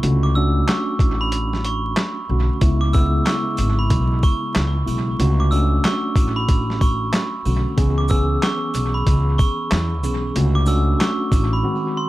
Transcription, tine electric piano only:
0.03 0.33 D3 medium
0.03 0.33 A3 medium
0.03 0.34 C#4 medium
0.03 0.34 F#4 loud
0.36 2.18 A3 medium
0.36 2.18 C#4 medium
0.36 2.18 D4 medium
0.36 2.18 F#4 loud
2.29 2.59 D3 medium
2.29 2.60 A3 medium
2.29 2.60 C#4 medium
2.29 2.60 F#4 medium
2.61 2.91 C#3 medium
2.61 2.92 G#3 medium
2.61 2.92 B3 medium
2.61 2.92 E4 loud
2.93 4.75 C#3 medium
2.93 4.75 G#3 medium
2.93 4.76 B3 medium
2.93 4.76 E4 loud
4.85 5.16 C#3 medium
4.85 5.17 G#3 medium
4.85 5.17 B3 medium
4.85 5.17 E4 medium
5.19 5.49 D3 medium
5.19 5.50 A3 medium
5.19 5.50 C#4 medium
5.19 5.50 F#4 loud
5.52 7.34 A3 medium
5.52 7.34 C#4 medium
5.52 7.34 D4 medium
5.52 7.35 F#4 loud
7.45 7.76 D3 medium
7.45 7.76 A3 medium
7.45 7.76 C#4 medium
7.45 7.76 F#4 medium
7.76 8.07 E3 medium
7.76 8.07 B3 medium
7.76 8.07 C#4 medium
7.76 8.08 G#4 loud
8.09 9.91 E3 medium
8.09 9.92 B3 medium
8.09 9.92 C#4 medium
8.09 9.92 G#4 loud
10.03 10.33 E3 medium
10.03 10.33 B3 medium
10.03 10.34 C#4 medium
10.03 10.34 G#4 medium
10.36 10.66 D3 medium
10.36 10.66 A3 medium
10.36 10.66 C#4 medium
10.36 10.67 F#4 loud
10.66 11.64 A3 medium
10.66 11.64 C#4 medium
10.66 11.64 D4 medium
10.66 11.63 F#4 loud
11.63 12.08 D#3 medium
11.63 12.08 G#3 medium
11.63 12.08 C4 medium
11.63 12.08 F#4 loud

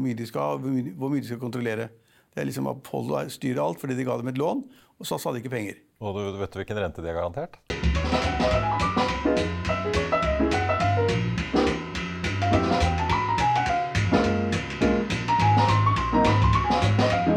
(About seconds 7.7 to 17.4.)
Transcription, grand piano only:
7.96 8.12 C#5 medium
8.13 8.23 E5 medium
8.26 8.41 F#5 medium
8.41 8.51 D#5 medium
8.54 8.62 E5 medium
8.63 8.71 G#5 medium
8.72 8.80 B5 medium
8.82 8.98 D6 loud
8.98 9.24 B5 medium
9.24 9.35 B3 medium
9.24 9.35 D#4 medium
9.24 9.36 F4 medium
9.24 9.36 G#4 medium
9.69 9.84 E5 medium
9.85 9.95 G#4 medium
9.96 10.12 C#5 medium
10.12 10.23 E5 loud
10.24 10.50 D#5 medium
10.39 10.50 A3 medium
10.39 10.50 C#4 medium
10.39 10.50 E4 medium
10.39 10.50 G#4 medium
10.53 10.69 F#5 loud
10.69 10.80 E5 loud
10.81 10.97 F5 medium
10.97 11.04 A#4 medium
11.53 11.64 A#3 medium
11.53 11.64 D4 medium
11.53 11.65 E4 medium
11.53 11.65 G4 medium
12.42 12.52 F5 medium
12.51 12.67 A3 medium
12.51 12.67 C4 medium
12.51 12.68 E4 medium
12.51 12.68 G4 medium
12.51 12.69 E5 medium
12.70 12.81 F5 medium
12.82 12.98 G5 medium
12.99 13.09 A5 loud
13.08 13.10 A#5 medium
13.12 13.28 B5 loud
13.28 13.38 A#5 medium
13.40 13.56 G#5 medium
13.56 13.66 F#5 loud
13.69 14.50 F5 medium
14.11 14.49 G#3 medium
14.11 14.50 A#3 medium
14.11 14.50 C#4 medium
14.11 14.50 F4 medium
14.80 14.96 G#3 medium
14.80 14.97 A#3 medium
14.80 14.97 C#4 medium
14.80 14.97 F4 medium
15.28 15.39 A#5 loud
15.42 15.57 G#5 medium
15.58 15.68 A#5 loud
15.69 15.85 C6 loud
15.86 15.96 C#6 loud
15.98 16.13 C6 medium
16.13 16.23 F#3 medium
16.13 16.23 A#3 medium
16.13 16.23 C4 medium
16.13 16.24 D#4 medium
16.13 16.24 A#5 loud
16.27 16.42 B5 medium
16.44 16.53 C6 loud
16.55 16.63 C#6 loud
16.64 16.72 G#5 medium
16.74 16.82 F5 medium
16.83 16.99 C#5 medium
17.00 17.10 D#5 medium
17.12 17.28 F5 medium
17.26 17.37 F3 medium
17.26 17.37 G#3 medium
17.26 17.37 C4 medium
17.26 17.37 D#4 medium
17.26 17.37 G#4 medium

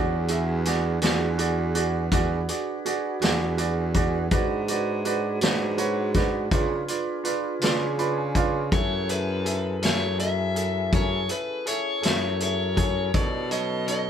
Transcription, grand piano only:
0.00 0.20 F#4 medium
0.00 0.20 G#4 medium
0.00 0.21 D5 medium
0.29 0.57 F#4 medium
0.29 0.57 G#4 medium
0.29 0.57 E5 medium
0.66 0.93 F#4 medium
0.66 0.94 G#4 medium
0.66 0.94 D5 medium
1.02 1.30 F#4 medium
1.02 1.30 G#4 medium
1.02 1.30 D5 medium
1.38 1.66 F#4 medium
1.38 1.66 G#4 medium
1.38 1.67 D5 medium
1.75 2.03 F#4 medium
1.75 2.03 G#4 medium
1.75 2.03 D5 medium
2.12 2.40 F#4 medium
2.12 2.40 G#4 medium
2.12 2.40 D5 medium
2.49 2.76 F#4 soft
2.49 2.77 G#4 soft
2.49 2.77 D5 medium
2.85 3.13 F#4 medium
2.85 3.13 G#4 soft
2.85 3.14 D5 medium
3.21 3.49 F#4 medium
3.21 3.50 G#4 medium
3.21 3.50 D5 medium
3.58 3.86 F#4 medium
3.58 3.86 G#4 medium
3.58 3.86 D5 medium
3.94 4.23 F#4 medium
3.94 4.23 G#4 medium
3.94 4.23 D5 medium
4.32 4.60 F#4 medium
4.32 4.60 B4 medium
4.32 4.60 D5 medium
4.68 4.96 F#4 medium
4.68 4.97 B4 medium
4.68 4.97 D5 medium
5.05 5.33 F#4 medium
5.05 5.33 B4 medium
5.05 5.33 D5 medium
5.42 5.70 F#4 medium
5.42 5.70 B4 medium
5.42 5.70 D5 medium
5.78 6.06 F#4 medium
5.78 6.06 B4 medium
5.78 6.06 C#5 medium
6.15 6.43 F#4 medium
6.15 6.43 B4 medium
6.15 6.43 D5 medium
6.52 6.80 F4 medium
6.52 6.80 B4 medium
6.52 6.80 D5 medium
6.88 7.16 F4 soft
6.88 7.16 B4 soft
6.88 7.17 D5 medium
7.24 7.52 F4 medium
7.24 7.53 B4 medium
7.24 7.53 D5 medium
7.62 7.90 F4 medium
7.62 7.90 B4 medium
7.62 7.90 D5 medium
7.98 8.26 F4 medium
7.98 8.27 B4 medium
7.98 8.27 D5 medium
7.98 8.16 B5 soft
8.18 8.35 G#5 medium
8.35 8.63 F4 medium
8.35 8.64 B4 medium
8.35 8.64 D5 medium
8.35 8.70 F5 medium
8.72 9.00 G#4 medium
8.72 9.00 A4 soft
8.72 9.00 E5 medium
9.09 9.37 G#4 soft
9.09 9.37 A4 soft
9.09 9.37 E5 medium
9.45 9.73 G#4 soft
9.45 9.74 A4 soft
9.45 9.74 E5 medium
9.82 10.10 G#4 medium
9.82 10.10 A4 soft
9.82 10.10 E5 medium
10.18 10.47 G#4 medium
10.18 10.47 A4 soft
10.18 10.47 E5 medium
10.55 10.83 G#4 soft
10.55 10.83 A4 soft
10.55 10.84 E5 medium
10.92 11.20 G#4 medium
10.92 11.20 A4 soft
10.92 11.21 E5 medium
11.29 11.57 G#4 soft
11.29 11.57 A4 soft
11.29 11.58 E5 soft
11.66 11.94 G#4 medium
11.66 11.94 A4 soft
11.66 11.94 E5 medium
12.02 12.31 G#4 medium
12.02 12.31 A4 soft
12.02 12.31 E5 medium
12.40 12.68 G#4 medium
12.40 12.68 A4 soft
12.40 12.69 E5 medium
12.76 13.05 G#4 medium
12.76 13.05 A4 soft
12.76 13.05 C#5 medium
13.14 13.42 D#4 medium
13.14 13.42 A4 soft
13.14 13.42 C#5 medium
13.50 13.79 D#4 soft
13.50 13.79 A4 soft
13.50 13.79 C#5 medium
13.88 14.10 D#4 medium
13.88 14.10 A4 soft
13.88 14.10 C#5 medium

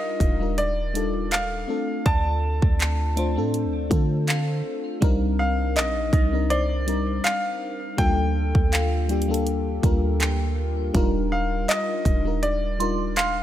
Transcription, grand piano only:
0.00 0.60 D#5 medium
0.58 1.34 D5 medium
1.32 2.08 F5 loud
2.06 4.61 A5 loud
5.39 5.77 F5 medium
5.76 6.53 D#5 medium
6.50 7.26 D5 medium
7.24 8.00 F5 loud
7.98 10.54 G5 loud
11.32 11.70 F5 medium
11.69 12.45 D#5 medium
12.43 13.19 D5 medium
13.17 13.43 F5 loud

